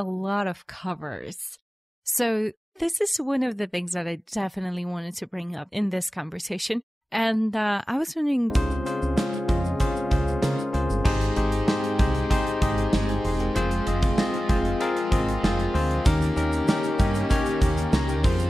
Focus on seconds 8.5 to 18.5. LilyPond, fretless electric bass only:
\new Staff \with { instrumentName = "Fretless electric bass" } { \clef bass \time 4/4 \key aes \major \tempo 4 = 96 des,8 r16 des,16 r8 f,8 r8 des,8 des16 r16 des,16 g,,16 | aes,,8 aes,,8 r8 c,8 r8 aes,,8 g,,8 fes,,8 | f,,8 f,,8 r8 f,,8 r8 aes,,8 f,,8 d,8 | ees,8 ees,8 r8 g,8 r8 ees,8 des,8 f,8 | }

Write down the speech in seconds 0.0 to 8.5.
lot of covers. So this is one of the things that I definitely wanted to bring up in this conversation. And uh, I was wondering,